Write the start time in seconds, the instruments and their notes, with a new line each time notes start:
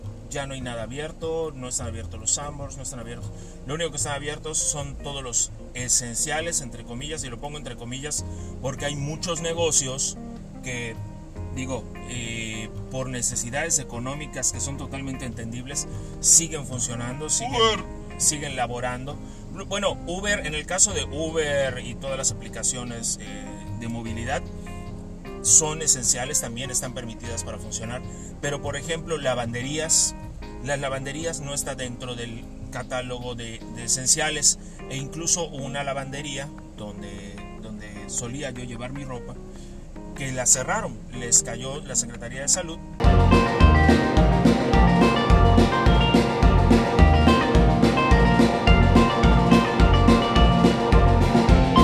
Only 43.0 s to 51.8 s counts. Already playing: clean electric guitar D5
43.04 upright bass F1, clean electric guitar A#2 F3, steel-string acoustic guitar A#2 D3 F3 A#3 D4 A#4, honky-tonk piano D5 F5 A#5, kick, snare
43.18 steel-string acoustic guitar F3 A#3 D4 A#4, honky-tonk piano D5 F5 A#5, snare
43.31 clean electric guitar A#2 G3 C5, steel-string acoustic guitar F3 A#3 D4 A#4, honky-tonk piano D5 F5 A#5, snare, hi-hat pedal
43.46 steel-string acoustic guitar F3 A#3 D4 A#4, clean electric guitar A#4, honky-tonk piano D5 F5 A#5, muted upright bass stroke, snare
43.60 upright bass D#2, steel-string acoustic guitar D#3 G3 A#3 D#4 G4, clean electric guitar D#3 A#3 C5, honky-tonk piano D#5 G5 A#5, kick, snare
43.74 steel-string acoustic guitar A#3 D#4 G4, clean electric guitar G4, honky-tonk piano D#5 G5 C6, snare
43.82 snare
43.88 clean electric guitar D#3 C4 D#4, steel-string acoustic guitar G3 A#3 D#4 G4, honky-tonk piano D#5 G5 A#5, snare, hi-hat pedal
44.02 steel-string acoustic guitar A#3 D#4 G4, honky-tonk piano D#5 G5 C6, muted upright bass stroke, snare
44.16 upright bass A#1, steel-string acoustic guitar D#3 G3 A#3 D#4 G4, clean electric guitar D#3 A#3, honky-tonk piano D#5 G5 A#5, kick, snare
44.29 steel-string acoustic guitar A#3 D#4 G4, honky-tonk piano D#5 G5 A#5, snare
44.43 clean electric guitar D#3 C4, steel-string acoustic guitar G3 A#3 D#4 G4, honky-tonk piano D#5 G5 C6, snare, hi-hat pedal
44.58 steel-string acoustic guitar A#3 D#4 G4, honky-tonk piano D#5 G5 A#5, muted upright bass stroke, snare
44.72 upright bass A#1, steel-string acoustic guitar A#2 D3 F3 A#3 D4 A#4, clean electric guitar A#2 F3 G4, honky-tonk piano D5 F5 A#5, kick, snare
44.86 steel-string acoustic guitar F3 A#3 D4 A#4, clean electric guitar A#4, honky-tonk piano D5 F5 A#5, snare
44.94 snare
45.00 clean electric guitar A#2 G3 C5, steel-string acoustic guitar F3 A#3 D4 A#4, honky-tonk piano D5 F5 A#5, snare, hi-hat pedal
45.15 steel-string acoustic guitar F3 A#3 D4 A#4, honky-tonk piano D5 F5 A#5, clean electric guitar D5, muted upright bass stroke, snare
45.28 upright bass F1, steel-string acoustic guitar A#2 D3 F3 A#3 D4 A#4, clean electric guitar A#2 F3, honky-tonk piano D5 F5 A#5, kick, snare
45.43 steel-string acoustic guitar F3 A#3 D4 A#4, honky-tonk piano D5 F5 A#5, snare
45.57 clean electric guitar A#2 G3, steel-string acoustic guitar F3 A#3 D4 A#4, honky-tonk piano D5 F5 A#5, snare, hi-hat pedal
45.71 steel-string acoustic guitar F3 A#3 D4 A#4, clean electric guitar C5, honky-tonk piano D5 F5 A#5, muted upright bass stroke, snare
45.85 upright bass A#1, steel-string acoustic guitar A#2 D3 F3 A#3 D4 A#4, clean electric guitar A#2 F3 A#4, honky-tonk piano D5 F5 A#5, kick, snare
45.93 snare
46.00 steel-string acoustic guitar F3 A#3 D4 A#4, clean electric guitar A#4, honky-tonk piano D5 F5 A#5, snare
46.14 clean electric guitar A#2 G3, steel-string acoustic guitar F3 A#3 D4 A#4, honky-tonk piano D5 F5 A#5, snare, hi-hat pedal
46.27 steel-string acoustic guitar F3 A#3 D4 A#4, honky-tonk piano D5 F5 A#5, snare
46.42 upright bass F1, steel-string acoustic guitar A#2 D3 F3 A#3 D4 A#4, clean electric guitar A#2 F3, honky-tonk piano D5 F5 A#5, kick, snare
46.56 steel-string acoustic guitar F3 A#3 D4 A#4, honky-tonk piano D5 F5 A#5, snare
46.69 clean electric guitar A#2 G3, steel-string acoustic guitar F3 A#3 D4 A#4, honky-tonk piano D5 F5 A#5, snare, hi-hat pedal
46.83 steel-string acoustic guitar F3 A#3 D4 A#4, honky-tonk piano D5 F5 A#5, muted upright bass stroke, snare
46.97 upright bass D#2, steel-string acoustic guitar D#3 G3 A#3 D#4 A#4, clean electric guitar D#3 A#3 G4, honky-tonk piano D#5 G5 A#5, kick, snare
47.06 snare
47.11 steel-string acoustic guitar A#3 D#4 A#4, clean electric guitar A#4, honky-tonk piano D#5 G5 A#5, snare
47.20 snare
47.25 clean electric guitar D#3 C4 C5, steel-string acoustic guitar G3 A#3 D#4 A#4, honky-tonk piano D#5 G5 A#5, snare, hi-hat pedal
47.39 steel-string acoustic guitar A#3 D#4 A#4, clean electric guitar D5, honky-tonk piano D#5 G5 A#5, muted upright bass stroke, snare
47.54 upright bass A#1, steel-string acoustic guitar D#3 G3 A#3 D#4 A#4, clean electric guitar D#3 A#3, honky-tonk piano D#5 G5 A#5, kick, snare
47.68 steel-string acoustic guitar A#3 D#4 A#4, honky-tonk piano D#5 G5 A#5, snare
47.82 clean electric guitar D#3 C4, steel-string acoustic guitar G3 A#3 D#4 A#4, honky-tonk piano D#5 G5 A#5, snare, hi-hat pedal
47.96 steel-string acoustic guitar A#3 D#4 A#4, clean electric guitar C5, honky-tonk piano D#5 G5 A#5, muted upright bass stroke, snare
48.10 upright bass A#1, steel-string acoustic guitar A#2 D3 F3 A#3 D4 A#4, clean electric guitar A#2 F3 A#4, honky-tonk piano D5 F5 A#5, kick, snare
48.18 snare
48.24 steel-string acoustic guitar F3 A#3 D4 A#4, clean electric guitar A#4, honky-tonk piano D5 F5 A#5, snare
48.33 snare
48.38 clean electric guitar A#2 G3, steel-string acoustic guitar F3 A#3 D4 A#4, honky-tonk piano D5 F5 A#5, snare, hi-hat pedal
48.53 steel-string acoustic guitar F3 A#3 D4 A#4, honky-tonk piano D5 F5 A#5, muted upright bass stroke, snare
48.67 upright bass F1, steel-string acoustic guitar A#2 D3 F3 A#3 D4 A#4, clean electric guitar A#2 F3 F5, honky-tonk piano D5 F5 A#5, kick, snare
48.81 steel-string acoustic guitar F3 A#3 D4 A#4, honky-tonk piano D5 F5 A#5, clean electric guitar D5, snare
48.94 clean electric guitar A#2 G3 C5, steel-string acoustic guitar F3 A#3 D4 A#4, honky-tonk piano D5 F5 A#5, snare, hi-hat pedal
49.08 steel-string acoustic guitar F3 A#3 D4 A#4, honky-tonk piano D5 F5 A#5, clean electric guitar D5, muted upright bass stroke, snare
49.22 upright bass A#1, steel-string acoustic guitar A#2 D3 F3 A#3 D4 A#4, clean electric guitar A#2 F3 F5, honky-tonk piano D5 F5 A#5, kick, snare
49.31 snare
49.37 steel-string acoustic guitar F3 A#3 D4 A#4, honky-tonk piano D5 F5 A#5, clean electric guitar D5, snare
49.45 snare
49.51 clean electric guitar A#2 G3 C5, steel-string acoustic guitar F3 A#3 D4 A#4, honky-tonk piano D5 F5 A#5, snare, hi-hat pedal
49.64 steel-string acoustic guitar F3 A#3 D4 A#4, honky-tonk piano D5 F5 A#5, clean electric guitar D5, snare
49.78 upright bass F1, steel-string acoustic guitar A#2 D3 F3 A#3 D4 A#4, clean electric guitar A#2 F3 F5, honky-tonk piano D5 F5 A#5, kick, snare
49.92 steel-string acoustic guitar F3 A#3 D4 A#4, honky-tonk piano D5 F5 A#5, clean electric guitar D5, snare
50.07 clean electric guitar A#2 G3 C5, steel-string acoustic guitar F3 A#3 D4 A#4, honky-tonk piano D5 F5 A#5, snare, hi-hat pedal
50.21 steel-string acoustic guitar F3 A#3 D4 A#4, honky-tonk piano D5 F5 A#5, clean electric guitar D5, muted upright bass stroke, snare
50.35 upright bass A#1, steel-string acoustic guitar A#2 D3 F3 A#3 D4 A#4, clean electric guitar A#2 F3 D5, honky-tonk piano D5 F5 A#5, kick, snare
50.43 snare
50.49 steel-string acoustic guitar F3 A#3 D4 A#4, honky-tonk piano D5 F5 A#5, snare
50.57 snare
50.63 clean electric guitar A#2 G3, steel-string acoustic guitar F3 A#3 D4 A#4, honky-tonk piano D5 F5 A#5, snare, hi-hat pedal
50.77 steel-string acoustic guitar F3 A#3 D4 A#4, honky-tonk piano D5 F5 A#5, muted upright bass stroke, snare
50.92 upright bass F1, steel-string acoustic guitar A#2 D3 F3 A#3 D4 A#4, clean electric guitar A#2 F3, honky-tonk piano D5 F5 C6, kick, snare
51.06 steel-string acoustic guitar F3 A#3 D4 A#4, honky-tonk piano D5 F5 A#5, snare
51.20 clean electric guitar A#2 G3, steel-string acoustic guitar F3 A#3 D4 A#4, honky-tonk piano D5 F5 A#5, snare, hi-hat pedal
51.34 steel-string acoustic guitar F3 A#3 D4 A#4, honky-tonk piano D5 F5 A#5, muted upright bass stroke, snare
51.48 upright bass F1, clean electric guitar F2 C3, steel-string acoustic guitar F3 C4 F4 A4, honky-tonk piano C5 F5 A5, kick, snare, crash
51.62 steel-string acoustic guitar C4 F4 A4, honky-tonk piano C5 F5 A5, muted upright bass stroke, snare
51.76 upright bass A#1, clean electric guitar F2 D3 C6, steel-string acoustic guitar F3 C4 F4 A4, honky-tonk piano C5 F5 A5, snare, hi-hat pedal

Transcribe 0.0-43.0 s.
Ya no hay nada abierto, no están abiertos los Sambors, no están abiertos. Lo único que están abiertos son todos los esenciales, entre comillas, y lo pongo entre comillas, porque hay muchos negocios que, digo, eh, por necesidades económicas que son totalmente entendibles, siguen funcionando, siguen, Uber. siguen laborando. Bueno, Uber, en el caso de Uber y todas las aplicaciones eh, de movilidad, son esenciales, también están permitidas para funcionar. Pero por ejemplo, lavanderías, las lavanderías no está dentro del catálogo de, de esenciales. E incluso una lavandería donde, donde solía yo llevar mi ropa, que la cerraron. Les cayó la Secretaría de Salud